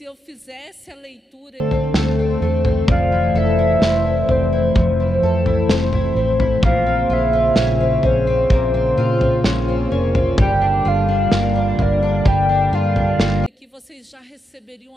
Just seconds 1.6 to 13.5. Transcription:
Already playing: D3 A3 C4 A4 C5
1.71 C4, floor tom
1.94 D2 A3, snare
2.19 C4
2.41 E2 A3
2.65 C4, floor tom
2.88 F1 F2 E3 D5 F5, kick, floor tom
3.12 E4
3.34 F1 A4 E5
3.59 E4
3.82 F1 C4, snare
4.05 E4
4.29 F1 C4 C5, floor tom
4.52 E4
4.75 F1 F2 C5, kick, floor tom
5.00 E4
5.22 F2 A4
5.46 E4, floor tom
5.68 F1 C4, snare
5.93 E4, floor tom
6.15 A1 C4
6.40 E4, floor tom
6.63 A#1 A#2 C#3 A#3 C5 F5, kick, floor tom
6.86 C4
7.09 A#1 F4 E5
7.33 C4
7.56 A#1 C#4, snare
7.81 C4
8.03 A#1 C#4 C5, floor tom
8.27 C4
8.50 A#1 A#2 F4 C5, kick, floor tom
8.74 C4
8.98 A#2 F4
9.21 C4, floor tom
9.44 A#1 C#4, snare
9.69 C4
9.91 F1 C#4 A#4
10.15 C4, floor tom
10.38 G1 D3 G3 G5, kick, floor tom
10.62 D4
10.85 G1 F4 F5
11.08 D4
11.31 G1 A#3, snare
11.55 D4
11.78 G1 A#3 D5, floor tom
12.03 D4
12.25 G1 G3 G5, kick, floor tom
12.49 D4
12.72 G2 F4 F5
12.96 D4, floor tom
13.18 G1 A#3, snare
13.43 D4

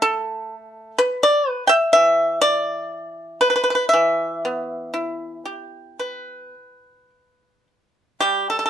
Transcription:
Already playing: A3
0.02 A4
0.98 B4
1.23 D5
1.50 B4
1.67 E5 G5
1.93 E3 E5
2.41 D5
3.41 B4
3.50 B4
3.56 B4
3.64 B4
3.70 B4
3.75 B4
3.89 E5
3.93 E3
4.45 B3
4.94 E4
5.45 G4
5.99 B4
8.20 G3 G4
8.50 A4
8.59 A4
8.66 A4

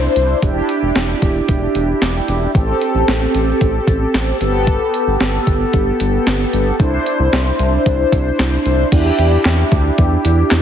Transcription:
Already playing: D4 E4 C5
0.16 C2, closed hi-hat
0.43 E1 D4 E4 G4, kick, closed hi-hat
0.69 closed hi-hat
0.82 E1
0.95 E1, snare, closed hi-hat
1.22 E1, kick, closed hi-hat
1.48 E1, kick, closed hi-hat
1.75 E1, closed hi-hat
2.02 E1, snare, closed hi-hat
2.28 E1, closed hi-hat
2.55 A1 C4 G4 A4, kick, closed hi-hat
2.82 closed hi-hat
2.95 A1
3.08 A1, snare, closed hi-hat
3.35 A1, closed hi-hat
3.61 A1, kick, closed hi-hat
3.87 A1, kick, closed hi-hat
4.14 A1, snare, closed hi-hat
4.41 G1 B3 G4 A4, closed hi-hat
4.67 kick, closed hi-hat
4.94 closed hi-hat
5.07 G1
5.20 G1, snare, closed hi-hat
5.47 G1, kick, closed hi-hat
5.73 G1, kick, closed hi-hat
6.00 G1, closed hi-hat
6.27 G1, snare, closed hi-hat
6.53 G1, closed hi-hat
6.80 C2 D4 E4 C5, kick, closed hi-hat
7.06 closed hi-hat
7.20 C2
7.33 C2, snare, closed hi-hat
7.59 C2, closed hi-hat
7.86 C2, kick, closed hi-hat
8.12 C2, kick, closed hi-hat
8.39 C2, snare, closed hi-hat
8.66 C2, closed hi-hat
8.92 E2 D4 E4 G4, kick, closed hi-hat, crash
9.19 E2, closed hi-hat
9.45 E2, snare, clap, closed hi-hat
9.72 D2, kick, closed hi-hat
9.98 E2, kick, closed hi-hat
10.25 E2, closed hi-hat
10.51 E2, snare, clap, closed hi-hat

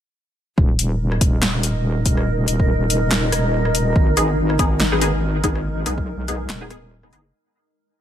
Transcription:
0.58 D#1 D#4 A#4 D#5, kick
0.79 closed hi-hat
1.12 cross-stick
1.21 D#1, kick, closed hi-hat
1.42 snare, clap
1.63 closed hi-hat
2.06 kick, closed hi-hat
2.17 cross-stick
2.48 D#1, closed hi-hat
2.60 kick
2.90 closed hi-hat
3.11 snare, clap
3.32 D#1, cross-stick, closed hi-hat
3.65 cross-stick
3.75 closed hi-hat
3.96 G#1 G#3 A#4, kick
4.17 B3 D#4 G#4, closed hi-hat
4.50 cross-stick
4.59 G#1 B3 D#4 G#4, kick, closed hi-hat
4.80 snare, clap
4.92 B3 D#4 G#4
5.01 B3 D#4 G#4, closed hi-hat
5.44 B3 D#4 G#4, kick, closed hi-hat
5.55 cross-stick
5.86 B1 B3 D#4 G#4, closed hi-hat
5.98 kick
6.28 B3 D#4 G#4, closed hi-hat
6.49 D#1, snare, clap
6.61 B3 D#4 G#4
6.70 B3 D#4 G#4, cross-stick, closed hi-hat
7.03 B3 D#4 G#4, cross-stick
7.13 F#1 B3 D#4 G#4, closed hi-hat

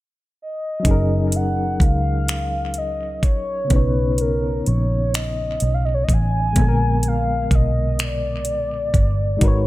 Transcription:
0.42 D#5
0.80 F#3 C#4
0.85 F#1 D#4 G#4, kick, closed hi-hat
0.91 A#4
1.32 F#5, closed hi-hat
1.80 C#2 F5, kick, closed hi-hat
2.28 finger snap, closed hi-hat
2.74 closed hi-hat
2.78 D#5
3.23 A#1 C#5, kick, closed hi-hat
3.65 C#3 B3
3.70 B1 C#4 D#4 B4, kick, closed hi-hat
3.76 C#5
4.18 A#4, closed hi-hat
4.66 A#1 C#5, closed hi-hat
5.14 D#5, finger snap, closed hi-hat
5.60 B1, closed hi-hat
5.74 F5
5.85 D#5
5.94 C#5
6.04 D#5
6.09 A1, kick, closed hi-hat
6.13 G#5
6.51 A#2 G#3
6.56 A#1 D3 B3, kick, closed hi-hat
6.62 A4
6.69 A#4
7.03 closed hi-hat
7.08 F5
7.51 B1 D#5, kick, closed hi-hat
7.99 finger snap, closed hi-hat
8.03 D5
8.45 closed hi-hat
8.94 G1, kick, closed hi-hat
9.37 G#3 D#4 F#4
9.41 G#1 A#4, kick, closed hi-hat
9.45 B4 C#5

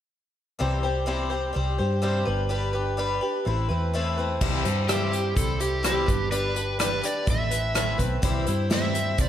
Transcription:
0.59 C2 C3 E3 G3 C4 G4 C5
0.83 G3 C4 G4 C5
1.06 C3 E3 G3 C4 G4 C5
1.30 G3 C4 G4 C5
1.53 C2 G3 C4 G4 C5
1.78 G2 G3 C4 G4 C5
2.02 C3 E3 G3 C4 G4 C5
2.25 G1 D4 G4 B4
2.49 G3 D4 G4 B4
2.73 D4 G4 B4
2.97 G3 D4 G4 B4
3.21 D4 G4 B4
3.45 A1 A3 C4 E4 B4
3.69 E2 A3 C4 E4 B4
3.94 A2 E3 A3 C4 E4 B4
4.18 A3 C4 E4 B4
4.41 C2 C3 E3 G3 C4 E4 C5, kick, crash
4.64 G2 G3 C4 E4 C5, closed hi-hat
4.88 C3 E3 G3 C4 E4 G4 C5, cross-stick, closed hi-hat
5.12 G3 C4 E4 C5, closed hi-hat
5.35 C2 G3 C4 E4 A4 C5, kick, closed hi-hat
5.60 G3 C4 E4 G4 C5, closed hi-hat
5.83 C3 E3 G3 C4 E4 G4 C5, cross-stick, closed hi-hat
6.06 G1 D4 G4 B4, kick, closed hi-hat
6.31 G3 D4 G4 B4, closed hi-hat
6.55 D4 G4 B4, closed hi-hat
6.79 G3 D4 G4 B4, cross-stick, closed hi-hat
7.02 D4 G4 B4 D5, closed hi-hat
7.26 A1 A3 C4 E4 B4, kick, closed hi-hat
7.30 E5
7.51 A3 C4 E4 B4, closed hi-hat
7.75 A2 E3 A3 C4 E4 B4, cross-stick, closed hi-hat
7.98 B1 A3 C4 E4 B4, kick, closed hi-hat
8.22 C2 C3 E3 G3 C4 E4 C5, kick, closed hi-hat
8.46 G2 G3 C4 E4 C5, closed hi-hat
8.70 C3 E3 G3 C4 E4 C5 E5, snare, closed hi-hat
8.94 G3 C4 E4 C5, closed hi-hat
9.18 C2 G3 C4 E4 C5 D5, kick, closed hi-hat

